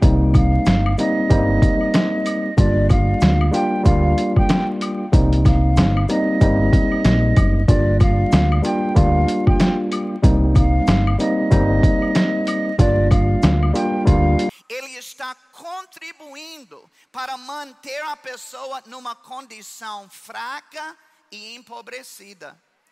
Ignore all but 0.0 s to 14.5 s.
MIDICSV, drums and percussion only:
0, 0, Header, 1, 2, 480
1, 0, Start_track
1, 0, Key_signature, -2, "minor"
1, 0, Tempo, 638298
1, 18, Time_signature, 4, 2, 24, 8
1, 10901, End_track
2, 0, Start_track
2, 0, Title_t, "Drums"
2, 18, Note_on_c, 9, 36, 117
2, 18, Note_on_c, 9, 82, 69
2, 20, Note_on_c, 9, 42, 107
2, 93, Note_off_c, 9, 36, 0
2, 93, Note_off_c, 9, 82, 0
2, 95, Note_off_c, 9, 42, 0
2, 256, Note_on_c, 9, 76, 61
2, 256, Note_on_c, 9, 82, 44
2, 261, Note_on_c, 9, 36, 92
2, 264, Note_on_c, 9, 42, 68
2, 331, Note_off_c, 9, 76, 0
2, 331, Note_off_c, 9, 82, 0
2, 336, Note_off_c, 9, 36, 0
2, 339, Note_off_c, 9, 42, 0
2, 492, Note_on_c, 9, 82, 76
2, 499, Note_on_c, 9, 42, 90
2, 501, Note_on_c, 9, 40, 92
2, 507, Note_on_c, 9, 38, 115
2, 568, Note_off_c, 9, 82, 0
2, 575, Note_off_c, 9, 42, 0
2, 577, Note_off_c, 9, 40, 0
2, 582, Note_off_c, 9, 38, 0
2, 646, Note_on_c, 9, 76, 76
2, 721, Note_off_c, 9, 76, 0
2, 735, Note_on_c, 9, 82, 56
2, 743, Note_on_c, 9, 42, 84
2, 810, Note_off_c, 9, 82, 0
2, 818, Note_off_c, 9, 42, 0
2, 978, Note_on_c, 9, 82, 69
2, 980, Note_on_c, 9, 36, 92
2, 982, Note_on_c, 9, 42, 86
2, 1053, Note_off_c, 9, 82, 0
2, 1056, Note_off_c, 9, 36, 0
2, 1057, Note_off_c, 9, 42, 0
2, 1219, Note_on_c, 9, 36, 104
2, 1222, Note_on_c, 9, 42, 78
2, 1223, Note_on_c, 9, 82, 50
2, 1294, Note_off_c, 9, 36, 0
2, 1297, Note_off_c, 9, 42, 0
2, 1298, Note_off_c, 9, 82, 0
2, 1360, Note_on_c, 9, 76, 47
2, 1435, Note_off_c, 9, 76, 0
2, 1457, Note_on_c, 9, 42, 100
2, 1459, Note_on_c, 9, 82, 72
2, 1461, Note_on_c, 9, 40, 95
2, 1466, Note_on_c, 9, 38, 124
2, 1533, Note_off_c, 9, 42, 0
2, 1534, Note_off_c, 9, 82, 0
2, 1536, Note_off_c, 9, 40, 0
2, 1541, Note_off_c, 9, 38, 0
2, 1697, Note_on_c, 9, 42, 73
2, 1703, Note_on_c, 9, 76, 75
2, 1703, Note_on_c, 9, 82, 57
2, 1773, Note_off_c, 9, 42, 0
2, 1779, Note_off_c, 9, 76, 0
2, 1779, Note_off_c, 9, 82, 0
2, 1938, Note_on_c, 9, 36, 119
2, 1938, Note_on_c, 9, 82, 68
2, 1940, Note_on_c, 9, 42, 107
2, 2013, Note_off_c, 9, 36, 0
2, 2013, Note_off_c, 9, 82, 0
2, 2015, Note_off_c, 9, 42, 0
2, 2176, Note_on_c, 9, 76, 60
2, 2176, Note_on_c, 9, 82, 45
2, 2181, Note_on_c, 9, 36, 91
2, 2184, Note_on_c, 9, 42, 70
2, 2251, Note_off_c, 9, 76, 0
2, 2251, Note_off_c, 9, 82, 0
2, 2257, Note_off_c, 9, 36, 0
2, 2259, Note_off_c, 9, 42, 0
2, 2412, Note_on_c, 9, 82, 70
2, 2420, Note_on_c, 9, 42, 91
2, 2422, Note_on_c, 9, 40, 91
2, 2428, Note_on_c, 9, 38, 114
2, 2487, Note_off_c, 9, 82, 0
2, 2496, Note_off_c, 9, 42, 0
2, 2497, Note_off_c, 9, 40, 0
2, 2503, Note_off_c, 9, 38, 0
2, 2565, Note_on_c, 9, 76, 75
2, 2640, Note_off_c, 9, 76, 0
2, 2655, Note_on_c, 9, 82, 55
2, 2663, Note_on_c, 9, 42, 87
2, 2730, Note_off_c, 9, 82, 0
2, 2739, Note_off_c, 9, 42, 0
2, 2898, Note_on_c, 9, 82, 71
2, 2901, Note_on_c, 9, 36, 90
2, 2903, Note_on_c, 9, 42, 86
2, 2973, Note_off_c, 9, 82, 0
2, 2976, Note_off_c, 9, 36, 0
2, 2978, Note_off_c, 9, 42, 0
2, 3143, Note_on_c, 9, 42, 76
2, 3143, Note_on_c, 9, 82, 51
2, 3218, Note_off_c, 9, 42, 0
2, 3218, Note_off_c, 9, 82, 0
2, 3281, Note_on_c, 9, 76, 48
2, 3283, Note_on_c, 9, 36, 90
2, 3356, Note_off_c, 9, 76, 0
2, 3359, Note_off_c, 9, 36, 0
2, 3378, Note_on_c, 9, 42, 99
2, 3380, Note_on_c, 9, 82, 72
2, 3381, Note_on_c, 9, 40, 97
2, 3386, Note_on_c, 9, 38, 119
2, 3453, Note_off_c, 9, 42, 0
2, 3456, Note_off_c, 9, 40, 0
2, 3456, Note_off_c, 9, 82, 0
2, 3462, Note_off_c, 9, 38, 0
2, 3618, Note_on_c, 9, 42, 73
2, 3625, Note_on_c, 9, 76, 77
2, 3625, Note_on_c, 9, 82, 54
2, 3693, Note_off_c, 9, 42, 0
2, 3700, Note_off_c, 9, 76, 0
2, 3700, Note_off_c, 9, 82, 0
2, 3858, Note_on_c, 9, 36, 121
2, 3860, Note_on_c, 9, 42, 106
2, 3860, Note_on_c, 9, 82, 67
2, 3933, Note_off_c, 9, 36, 0
2, 3935, Note_off_c, 9, 82, 0
2, 3936, Note_off_c, 9, 42, 0
2, 4004, Note_on_c, 9, 42, 56
2, 4080, Note_off_c, 9, 42, 0
2, 4097, Note_on_c, 9, 76, 62
2, 4097, Note_on_c, 9, 82, 44
2, 4101, Note_on_c, 9, 36, 91
2, 4104, Note_on_c, 9, 42, 72
2, 4106, Note_on_c, 9, 38, 37
2, 4172, Note_off_c, 9, 76, 0
2, 4172, Note_off_c, 9, 82, 0
2, 4176, Note_off_c, 9, 36, 0
2, 4179, Note_off_c, 9, 42, 0
2, 4181, Note_off_c, 9, 38, 0
2, 4334, Note_on_c, 9, 82, 72
2, 4340, Note_on_c, 9, 42, 93
2, 4342, Note_on_c, 9, 40, 90
2, 4347, Note_on_c, 9, 38, 118
2, 4409, Note_off_c, 9, 82, 0
2, 4415, Note_off_c, 9, 42, 0
2, 4417, Note_off_c, 9, 40, 0
2, 4422, Note_off_c, 9, 38, 0
2, 4487, Note_on_c, 9, 76, 78
2, 4563, Note_off_c, 9, 76, 0
2, 4576, Note_on_c, 9, 82, 55
2, 4583, Note_on_c, 9, 42, 82
2, 4651, Note_off_c, 9, 82, 0
2, 4658, Note_off_c, 9, 42, 0
2, 4819, Note_on_c, 9, 82, 69
2, 4821, Note_on_c, 9, 36, 91
2, 4822, Note_on_c, 9, 42, 84
2, 4895, Note_off_c, 9, 82, 0
2, 4896, Note_off_c, 9, 36, 0
2, 4898, Note_off_c, 9, 42, 0
2, 5059, Note_on_c, 9, 36, 103
2, 5063, Note_on_c, 9, 42, 76
2, 5064, Note_on_c, 9, 82, 49
2, 5135, Note_off_c, 9, 36, 0
2, 5138, Note_off_c, 9, 42, 0
2, 5139, Note_off_c, 9, 82, 0
2, 5201, Note_on_c, 9, 76, 50
2, 5277, Note_off_c, 9, 76, 0
2, 5298, Note_on_c, 9, 42, 97
2, 5300, Note_on_c, 9, 82, 74
2, 5302, Note_on_c, 9, 40, 93
2, 5307, Note_on_c, 9, 38, 118
2, 5374, Note_off_c, 9, 42, 0
2, 5376, Note_off_c, 9, 82, 0
2, 5377, Note_off_c, 9, 40, 0
2, 5383, Note_off_c, 9, 38, 0
2, 5538, Note_on_c, 9, 42, 72
2, 5541, Note_on_c, 9, 36, 100
2, 5544, Note_on_c, 9, 76, 76
2, 5544, Note_on_c, 9, 82, 54
2, 5613, Note_off_c, 9, 42, 0
2, 5616, Note_off_c, 9, 36, 0
2, 5619, Note_off_c, 9, 76, 0
2, 5619, Note_off_c, 9, 82, 0
2, 5778, Note_on_c, 9, 36, 123
2, 5779, Note_on_c, 9, 82, 70
2, 5780, Note_on_c, 9, 42, 107
2, 5854, Note_off_c, 9, 36, 0
2, 5854, Note_off_c, 9, 82, 0
2, 5856, Note_off_c, 9, 42, 0
2, 6017, Note_on_c, 9, 76, 61
2, 6017, Note_on_c, 9, 82, 43
2, 6021, Note_on_c, 9, 36, 92
2, 6024, Note_on_c, 9, 42, 68
2, 6092, Note_off_c, 9, 76, 0
2, 6092, Note_off_c, 9, 82, 0
2, 6097, Note_off_c, 9, 36, 0
2, 6099, Note_off_c, 9, 42, 0
2, 6253, Note_on_c, 9, 82, 74
2, 6259, Note_on_c, 9, 42, 92
2, 6261, Note_on_c, 9, 40, 92
2, 6267, Note_on_c, 9, 38, 115
2, 6328, Note_off_c, 9, 82, 0
2, 6335, Note_off_c, 9, 42, 0
2, 6336, Note_off_c, 9, 40, 0
2, 6342, Note_off_c, 9, 38, 0
2, 6406, Note_on_c, 9, 76, 76
2, 6481, Note_off_c, 9, 76, 0
2, 6495, Note_on_c, 9, 82, 54
2, 6503, Note_on_c, 9, 42, 85
2, 6570, Note_off_c, 9, 82, 0
2, 6578, Note_off_c, 9, 42, 0
2, 6738, Note_on_c, 9, 82, 69
2, 6741, Note_on_c, 9, 36, 93
2, 6742, Note_on_c, 9, 42, 86
2, 6813, Note_off_c, 9, 82, 0
2, 6816, Note_off_c, 9, 36, 0
2, 6817, Note_off_c, 9, 42, 0
2, 6982, Note_on_c, 9, 42, 78
2, 6983, Note_on_c, 9, 82, 51
2, 7057, Note_off_c, 9, 42, 0
2, 7058, Note_off_c, 9, 82, 0
2, 7121, Note_on_c, 9, 76, 48
2, 7123, Note_on_c, 9, 36, 94
2, 7196, Note_off_c, 9, 76, 0
2, 7198, Note_off_c, 9, 36, 0
2, 7217, Note_on_c, 9, 42, 96
2, 7220, Note_on_c, 9, 82, 73
2, 7221, Note_on_c, 9, 40, 96
2, 7226, Note_on_c, 9, 38, 119
2, 7292, Note_off_c, 9, 42, 0
2, 7295, Note_off_c, 9, 82, 0
2, 7296, Note_off_c, 9, 40, 0
2, 7301, Note_off_c, 9, 38, 0
2, 7458, Note_on_c, 9, 42, 72
2, 7464, Note_on_c, 9, 76, 77
2, 7464, Note_on_c, 9, 82, 55
2, 7533, Note_off_c, 9, 42, 0
2, 7539, Note_off_c, 9, 76, 0
2, 7539, Note_off_c, 9, 82, 0
2, 7698, Note_on_c, 9, 36, 116
2, 7699, Note_on_c, 9, 82, 71
2, 7700, Note_on_c, 9, 42, 104
2, 7773, Note_off_c, 9, 36, 0
2, 7774, Note_off_c, 9, 82, 0
2, 7775, Note_off_c, 9, 42, 0
2, 7936, Note_on_c, 9, 76, 59
2, 7936, Note_on_c, 9, 82, 45
2, 7941, Note_on_c, 9, 36, 94
2, 7944, Note_on_c, 9, 42, 68
2, 8012, Note_off_c, 9, 76, 0
2, 8012, Note_off_c, 9, 82, 0
2, 8016, Note_off_c, 9, 36, 0
2, 8019, Note_off_c, 9, 42, 0
2, 8173, Note_on_c, 9, 82, 74
2, 8179, Note_on_c, 9, 42, 90
2, 8181, Note_on_c, 9, 40, 94
2, 8187, Note_on_c, 9, 38, 115
2, 8249, Note_off_c, 9, 82, 0
2, 8255, Note_off_c, 9, 42, 0
2, 8256, Note_off_c, 9, 40, 0
2, 8262, Note_off_c, 9, 38, 0
2, 8327, Note_on_c, 9, 76, 77
2, 8402, Note_off_c, 9, 76, 0
2, 8416, Note_on_c, 9, 82, 57
2, 8423, Note_on_c, 9, 42, 82
2, 8491, Note_off_c, 9, 82, 0
2, 8498, Note_off_c, 9, 42, 0
2, 8659, Note_on_c, 9, 82, 70
2, 8660, Note_on_c, 9, 36, 95
2, 8662, Note_on_c, 9, 42, 85
2, 8734, Note_off_c, 9, 82, 0
2, 8736, Note_off_c, 9, 36, 0
2, 8738, Note_off_c, 9, 42, 0
2, 8899, Note_on_c, 9, 36, 97
2, 8902, Note_on_c, 9, 42, 78
2, 8903, Note_on_c, 9, 82, 51
2, 8974, Note_off_c, 9, 36, 0
2, 8977, Note_off_c, 9, 42, 0
2, 8979, Note_off_c, 9, 82, 0
2, 9041, Note_on_c, 9, 76, 48
2, 9116, Note_off_c, 9, 76, 0
2, 9137, Note_on_c, 9, 42, 100
2, 9140, Note_on_c, 9, 82, 73
2, 9141, Note_on_c, 9, 40, 94
2, 9146, Note_on_c, 9, 38, 120
2, 9212, Note_off_c, 9, 42, 0
2, 9215, Note_off_c, 9, 82, 0
2, 9216, Note_off_c, 9, 40, 0
2, 9221, Note_off_c, 9, 38, 0
2, 9377, Note_on_c, 9, 42, 72
2, 9385, Note_on_c, 9, 76, 78
2, 9385, Note_on_c, 9, 82, 53
2, 9453, Note_off_c, 9, 42, 0
2, 9460, Note_off_c, 9, 76, 0
2, 9460, Note_off_c, 9, 82, 0
2, 9618, Note_on_c, 9, 36, 117
2, 9619, Note_on_c, 9, 82, 70
2, 9620, Note_on_c, 9, 42, 110
2, 9693, Note_off_c, 9, 36, 0
2, 9695, Note_off_c, 9, 42, 0
2, 9695, Note_off_c, 9, 82, 0
2, 9857, Note_on_c, 9, 76, 64
2, 9857, Note_on_c, 9, 82, 44
2, 9861, Note_on_c, 9, 36, 92
2, 9864, Note_on_c, 9, 42, 69
2, 9932, Note_off_c, 9, 76, 0
2, 9932, Note_off_c, 9, 82, 0
2, 9936, Note_off_c, 9, 36, 0
2, 9939, Note_off_c, 9, 42, 0
2, 10093, Note_on_c, 9, 82, 75
2, 10099, Note_on_c, 9, 42, 91
2, 10101, Note_on_c, 9, 40, 93
2, 10106, Note_on_c, 9, 38, 114
2, 10168, Note_off_c, 9, 82, 0
2, 10174, Note_off_c, 9, 42, 0
2, 10176, Note_off_c, 9, 40, 0
2, 10182, Note_off_c, 9, 38, 0
2, 10247, Note_on_c, 9, 76, 77
2, 10322, Note_off_c, 9, 76, 0
2, 10336, Note_on_c, 9, 82, 57
2, 10343, Note_on_c, 9, 42, 87
2, 10412, Note_off_c, 9, 82, 0
2, 10418, Note_off_c, 9, 42, 0
2, 10579, Note_on_c, 9, 82, 72
2, 10580, Note_on_c, 9, 36, 92
2, 10582, Note_on_c, 9, 42, 88
2, 10654, Note_off_c, 9, 82, 0
2, 10656, Note_off_c, 9, 36, 0
2, 10657, Note_off_c, 9, 42, 0
2, 10822, Note_on_c, 9, 42, 76
2, 10823, Note_on_c, 9, 82, 49
2, 10897, Note_off_c, 9, 42, 0
2, 10898, Note_off_c, 9, 82, 0
2, 10901, End_track
0, 0, End_of_file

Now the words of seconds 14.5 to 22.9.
ele está contribuindo para manter a pessoa numa condição fraca e empobrecida.